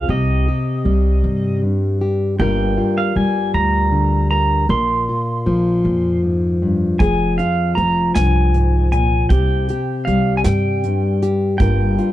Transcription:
Already playing: F5
0.08 C2 C3 G4 D#5
0.48 G4
0.85 C2 G3
1.24 G2
1.62 G2
2.01 G4
2.39 G1 G2 G3 A#3 F4 A#4 G5
2.78 F4
2.98 F5
3.16 G1 G3 G#5
3.54 D2 A#5
3.92 D3
4.31 A#4 A#5
4.69 A#1 A#2 A#4 C6
5.09 F4
5.46 A#1 F3
5.85 F2 A#2
6.23 G#2
6.62 G2
6.99 F1 F2 G#4 G#5, kick, closed hi-hat
7.38 F4 F5, closed hi-hat
7.75 F1 F3 A#5, closed hi-hat
8.15 C2 G2 G#5, snare, closed hi-hat
8.54 G#2, closed hi-hat
8.92 A#2 G#5, closed hi-hat
9.29 C2 C3 G4 G5, kick, closed hi-hat
9.69 G4, closed hi-hat
10.05 C2 G3 F5, closed hi-hat
10.37 G#5
10.44 G2 G5, snare, closed hi-hat
10.83 G2, closed hi-hat
11.22 G4, closed hi-hat
11.58 G1 G2 G3 A#3 F4 G5, kick, closed hi-hat
11.62 A#4
11.98 F4, closed hi-hat

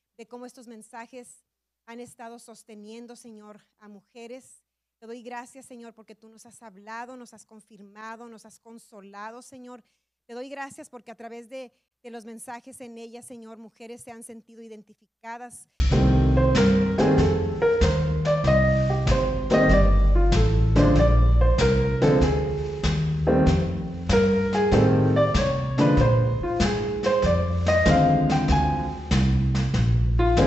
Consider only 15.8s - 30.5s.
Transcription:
15.91 C2 D#3 G3 A3 C4, brush sweep, snare
16.37 C5
16.54 G2 A#4, kick, snare, hi-hat pedal
16.98 D#3 G3 A3 C4 G#4, muted upright bass stroke, snare
17.17 F2 A4, brush sweep, kick, snare
17.62 A#4, muted upright bass stroke
17.80 D#2 C5, kick, snare, hi-hat pedal
18.25 D5, snare
18.44 C2 D#5, brush sweep, kick, snare
18.90 G4
19.06 G#1, kick, snare, hi-hat pedal
19.11 C5
19.50 D#3 G3 A3 C4 D#5, snare
19.69 G1 D5, brush sweep, kick, snare
20.15 F4
20.32 A1, kick, snare, hi-hat pedal
20.36 A4
20.76 D3 F3 G#3 D4 C5, snare
20.95 A#1, brush sweep, kick, snare
20.99 D5
21.41 C5
21.58 C2 A#4, kick, snare, hi-hat pedal
22.01 D3 F3 G#3 C4 A4, snare
22.20 D2 G#4, brush sweep, kick, snare
22.83 D#2, kick, snare, hi-hat pedal
23.27 D#3 G3 A3 C4
23.46 F2, brush sweep, kick, snare
24.09 G2, kick, snare, hi-hat pedal
24.13 A#4
24.53 G#4, snare
24.71 A2 D#3 G3 A3 C4 A4, brush sweep, kick, snare
25.16 D5
25.34 C3 C#5, kick, snare, hi-hat pedal
25.78 D3 F3 G#3 D4 B4, snare
25.97 A#2, brush sweep, kick, snare
26.01 C5
26.40 F4, muted upright bass stroke
26.60 G#2, kick, snare, hi-hat pedal
26.65 G#4
27.03 C5, snare
27.22 F2 D5, brush sweep, kick, snare
27.66 D#5, snare
27.85 D#2 D3 F3 G#3 C4, kick, snare, hi-hat pedal
27.89 F5
28.29 G5, snare
28.48 D2 G#5, brush sweep, kick, snare
29.11 C2, kick, snare, hi-hat pedal
29.55 snare
29.74 A#1, brush sweep, kick, snare
30.19 F4
30.37 G#1 D3 F3 G#3 C4, kick, snare, hi-hat pedal
30.41 G#4

